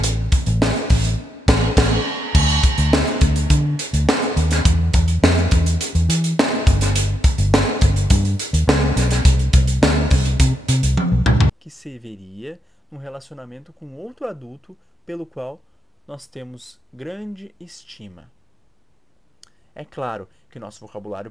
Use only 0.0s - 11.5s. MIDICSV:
0, 0, Header, 1, 3, 480
1, 0, Start_track
1, 0, Tempo, 575816
1, 29, Time_signature, 4, 2, 24, 8
1, 9583, End_track
2, 0, Start_track
2, 0, Title_t, "Fingered electric bass"
2, 0, Program_c, 0, 33
2, 28, Note_on_c, 0, 33, 109
2, 225, Note_off_c, 0, 33, 0
2, 391, Note_on_c, 0, 33, 100
2, 588, Note_off_c, 0, 33, 0
2, 753, Note_on_c, 0, 33, 94
2, 949, Note_off_c, 0, 33, 0
2, 1234, Note_on_c, 0, 33, 110
2, 1398, Note_off_c, 0, 33, 0
2, 1475, Note_on_c, 0, 33, 102
2, 1639, Note_off_c, 0, 33, 0
2, 1957, Note_on_c, 0, 38, 111
2, 2153, Note_off_c, 0, 38, 0
2, 2318, Note_on_c, 0, 38, 101
2, 2514, Note_off_c, 0, 38, 0
2, 2681, Note_on_c, 0, 38, 87
2, 2876, Note_off_c, 0, 38, 0
2, 2920, Note_on_c, 0, 50, 101
2, 3115, Note_off_c, 0, 50, 0
2, 3278, Note_on_c, 0, 38, 79
2, 3376, Note_off_c, 0, 38, 0
2, 3639, Note_on_c, 0, 39, 90
2, 3835, Note_off_c, 0, 39, 0
2, 3879, Note_on_c, 0, 40, 104
2, 4075, Note_off_c, 0, 40, 0
2, 4117, Note_on_c, 0, 40, 89
2, 4314, Note_off_c, 0, 40, 0
2, 4357, Note_on_c, 0, 41, 90
2, 4554, Note_off_c, 0, 41, 0
2, 4601, Note_on_c, 0, 40, 84
2, 4796, Note_off_c, 0, 40, 0
2, 4959, Note_on_c, 0, 40, 95
2, 5057, Note_off_c, 0, 40, 0
2, 5076, Note_on_c, 0, 52, 102
2, 5273, Note_off_c, 0, 52, 0
2, 5561, Note_on_c, 0, 31, 106
2, 5951, Note_off_c, 0, 31, 0
2, 6155, Note_on_c, 0, 31, 99
2, 6351, Note_off_c, 0, 31, 0
2, 6518, Note_on_c, 0, 31, 85
2, 6713, Note_off_c, 0, 31, 0
2, 6758, Note_on_c, 0, 43, 104
2, 6952, Note_off_c, 0, 43, 0
2, 7113, Note_on_c, 0, 39, 93
2, 7211, Note_off_c, 0, 39, 0
2, 7232, Note_on_c, 0, 37, 115
2, 7428, Note_off_c, 0, 37, 0
2, 7471, Note_on_c, 0, 35, 106
2, 7667, Note_off_c, 0, 35, 0
2, 7713, Note_on_c, 0, 36, 104
2, 7908, Note_off_c, 0, 36, 0
2, 7950, Note_on_c, 0, 36, 91
2, 8146, Note_off_c, 0, 36, 0
2, 8187, Note_on_c, 0, 38, 89
2, 8384, Note_off_c, 0, 38, 0
2, 8428, Note_on_c, 0, 36, 95
2, 8624, Note_off_c, 0, 36, 0
2, 8668, Note_on_c, 0, 48, 112
2, 8766, Note_off_c, 0, 48, 0
2, 8908, Note_on_c, 0, 48, 91
2, 9006, Note_off_c, 0, 48, 0
2, 9028, Note_on_c, 0, 36, 86
2, 9125, Note_off_c, 0, 36, 0
2, 9268, Note_on_c, 0, 35, 90
2, 9365, Note_off_c, 0, 35, 0
2, 9383, Note_on_c, 0, 36, 101
2, 9482, Note_off_c, 0, 36, 0
2, 9501, Note_on_c, 0, 37, 80
2, 9583, Note_off_c, 0, 37, 0
2, 9583, End_track
3, 0, Start_track
3, 0, Title_t, "Drums"
3, 30, Note_on_c, 9, 42, 103
3, 113, Note_off_c, 9, 42, 0
3, 266, Note_on_c, 9, 42, 72
3, 269, Note_on_c, 9, 36, 94
3, 350, Note_off_c, 9, 42, 0
3, 353, Note_off_c, 9, 36, 0
3, 387, Note_on_c, 9, 42, 47
3, 470, Note_off_c, 9, 42, 0
3, 516, Note_on_c, 9, 38, 98
3, 599, Note_off_c, 9, 38, 0
3, 632, Note_on_c, 9, 42, 36
3, 716, Note_off_c, 9, 42, 0
3, 748, Note_on_c, 9, 46, 82
3, 753, Note_on_c, 9, 36, 92
3, 831, Note_off_c, 9, 46, 0
3, 837, Note_off_c, 9, 36, 0
3, 874, Note_on_c, 9, 42, 52
3, 957, Note_off_c, 9, 42, 0
3, 1233, Note_on_c, 9, 49, 77
3, 1234, Note_on_c, 9, 36, 102
3, 1241, Note_on_c, 9, 38, 103
3, 1317, Note_off_c, 9, 49, 0
3, 1318, Note_off_c, 9, 36, 0
3, 1324, Note_off_c, 9, 38, 0
3, 1475, Note_on_c, 9, 36, 108
3, 1476, Note_on_c, 9, 49, 85
3, 1484, Note_on_c, 9, 38, 110
3, 1559, Note_off_c, 9, 36, 0
3, 1559, Note_off_c, 9, 49, 0
3, 1567, Note_off_c, 9, 38, 0
3, 1958, Note_on_c, 9, 36, 107
3, 1958, Note_on_c, 9, 49, 102
3, 2041, Note_off_c, 9, 36, 0
3, 2041, Note_off_c, 9, 49, 0
3, 2079, Note_on_c, 9, 42, 36
3, 2162, Note_off_c, 9, 42, 0
3, 2195, Note_on_c, 9, 42, 78
3, 2197, Note_on_c, 9, 36, 98
3, 2278, Note_off_c, 9, 42, 0
3, 2281, Note_off_c, 9, 36, 0
3, 2315, Note_on_c, 9, 42, 51
3, 2399, Note_off_c, 9, 42, 0
3, 2444, Note_on_c, 9, 38, 104
3, 2528, Note_off_c, 9, 38, 0
3, 2561, Note_on_c, 9, 42, 37
3, 2644, Note_off_c, 9, 42, 0
3, 2676, Note_on_c, 9, 42, 82
3, 2680, Note_on_c, 9, 36, 85
3, 2760, Note_off_c, 9, 42, 0
3, 2764, Note_off_c, 9, 36, 0
3, 2799, Note_on_c, 9, 42, 54
3, 2882, Note_off_c, 9, 42, 0
3, 2918, Note_on_c, 9, 42, 90
3, 2920, Note_on_c, 9, 36, 88
3, 3002, Note_off_c, 9, 42, 0
3, 3003, Note_off_c, 9, 36, 0
3, 3161, Note_on_c, 9, 42, 81
3, 3244, Note_off_c, 9, 42, 0
3, 3282, Note_on_c, 9, 42, 56
3, 3366, Note_off_c, 9, 42, 0
3, 3407, Note_on_c, 9, 38, 127
3, 3490, Note_off_c, 9, 38, 0
3, 3519, Note_on_c, 9, 42, 33
3, 3602, Note_off_c, 9, 42, 0
3, 3643, Note_on_c, 9, 42, 69
3, 3726, Note_off_c, 9, 42, 0
3, 3756, Note_on_c, 9, 42, 54
3, 3765, Note_on_c, 9, 38, 36
3, 3840, Note_off_c, 9, 42, 0
3, 3848, Note_off_c, 9, 38, 0
3, 3879, Note_on_c, 9, 36, 110
3, 3879, Note_on_c, 9, 42, 105
3, 3962, Note_off_c, 9, 42, 0
3, 3963, Note_off_c, 9, 36, 0
3, 4114, Note_on_c, 9, 42, 82
3, 4118, Note_on_c, 9, 36, 98
3, 4197, Note_off_c, 9, 42, 0
3, 4202, Note_off_c, 9, 36, 0
3, 4233, Note_on_c, 9, 42, 51
3, 4317, Note_off_c, 9, 42, 0
3, 4365, Note_on_c, 9, 38, 96
3, 4448, Note_off_c, 9, 38, 0
3, 4480, Note_on_c, 9, 42, 37
3, 4563, Note_off_c, 9, 42, 0
3, 4595, Note_on_c, 9, 42, 78
3, 4601, Note_on_c, 9, 36, 87
3, 4679, Note_off_c, 9, 42, 0
3, 4684, Note_off_c, 9, 36, 0
3, 4721, Note_on_c, 9, 42, 55
3, 4804, Note_off_c, 9, 42, 0
3, 4841, Note_on_c, 9, 42, 85
3, 4924, Note_off_c, 9, 42, 0
3, 4961, Note_on_c, 9, 42, 36
3, 5045, Note_off_c, 9, 42, 0
3, 5083, Note_on_c, 9, 42, 80
3, 5166, Note_off_c, 9, 42, 0
3, 5202, Note_on_c, 9, 42, 52
3, 5285, Note_off_c, 9, 42, 0
3, 5330, Note_on_c, 9, 38, 124
3, 5413, Note_off_c, 9, 38, 0
3, 5559, Note_on_c, 9, 36, 110
3, 5564, Note_on_c, 9, 42, 69
3, 5643, Note_off_c, 9, 36, 0
3, 5647, Note_off_c, 9, 42, 0
3, 5677, Note_on_c, 9, 42, 63
3, 5686, Note_on_c, 9, 38, 35
3, 5761, Note_off_c, 9, 42, 0
3, 5769, Note_off_c, 9, 38, 0
3, 5798, Note_on_c, 9, 42, 109
3, 5881, Note_off_c, 9, 42, 0
3, 6035, Note_on_c, 9, 42, 74
3, 6038, Note_on_c, 9, 36, 95
3, 6119, Note_off_c, 9, 42, 0
3, 6121, Note_off_c, 9, 36, 0
3, 6154, Note_on_c, 9, 42, 52
3, 6237, Note_off_c, 9, 42, 0
3, 6284, Note_on_c, 9, 38, 99
3, 6367, Note_off_c, 9, 38, 0
3, 6513, Note_on_c, 9, 42, 77
3, 6518, Note_on_c, 9, 36, 90
3, 6596, Note_off_c, 9, 42, 0
3, 6602, Note_off_c, 9, 36, 0
3, 6637, Note_on_c, 9, 42, 50
3, 6721, Note_off_c, 9, 42, 0
3, 6753, Note_on_c, 9, 42, 96
3, 6756, Note_on_c, 9, 36, 97
3, 6836, Note_off_c, 9, 42, 0
3, 6839, Note_off_c, 9, 36, 0
3, 6876, Note_on_c, 9, 42, 33
3, 6960, Note_off_c, 9, 42, 0
3, 6998, Note_on_c, 9, 42, 80
3, 7081, Note_off_c, 9, 42, 0
3, 7119, Note_on_c, 9, 42, 57
3, 7202, Note_off_c, 9, 42, 0
3, 7244, Note_on_c, 9, 38, 123
3, 7327, Note_off_c, 9, 38, 0
3, 7477, Note_on_c, 9, 42, 66
3, 7481, Note_on_c, 9, 38, 35
3, 7561, Note_off_c, 9, 42, 0
3, 7565, Note_off_c, 9, 38, 0
3, 7591, Note_on_c, 9, 42, 61
3, 7599, Note_on_c, 9, 38, 35
3, 7674, Note_off_c, 9, 42, 0
3, 7683, Note_off_c, 9, 38, 0
3, 7711, Note_on_c, 9, 36, 105
3, 7711, Note_on_c, 9, 42, 110
3, 7795, Note_off_c, 9, 36, 0
3, 7795, Note_off_c, 9, 42, 0
3, 7830, Note_on_c, 9, 42, 36
3, 7914, Note_off_c, 9, 42, 0
3, 7946, Note_on_c, 9, 42, 81
3, 7950, Note_on_c, 9, 36, 98
3, 8029, Note_off_c, 9, 42, 0
3, 8033, Note_off_c, 9, 36, 0
3, 8065, Note_on_c, 9, 42, 53
3, 8148, Note_off_c, 9, 42, 0
3, 8193, Note_on_c, 9, 38, 99
3, 8276, Note_off_c, 9, 38, 0
3, 8424, Note_on_c, 9, 46, 78
3, 8430, Note_on_c, 9, 36, 91
3, 8507, Note_off_c, 9, 46, 0
3, 8513, Note_off_c, 9, 36, 0
3, 8549, Note_on_c, 9, 42, 53
3, 8632, Note_off_c, 9, 42, 0
3, 8667, Note_on_c, 9, 42, 96
3, 8668, Note_on_c, 9, 36, 89
3, 8750, Note_off_c, 9, 42, 0
3, 8751, Note_off_c, 9, 36, 0
3, 8907, Note_on_c, 9, 42, 79
3, 8990, Note_off_c, 9, 42, 0
3, 9029, Note_on_c, 9, 42, 52
3, 9112, Note_off_c, 9, 42, 0
3, 9148, Note_on_c, 9, 48, 60
3, 9231, Note_off_c, 9, 48, 0
3, 9387, Note_on_c, 9, 45, 89
3, 9470, Note_off_c, 9, 45, 0
3, 9507, Note_on_c, 9, 43, 92
3, 9583, Note_off_c, 9, 43, 0
3, 9583, End_track
0, 0, End_of_file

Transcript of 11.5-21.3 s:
que se veria num relacionamento com outro adulto pelo qual nós temos grande estima. É claro que nosso vocabulário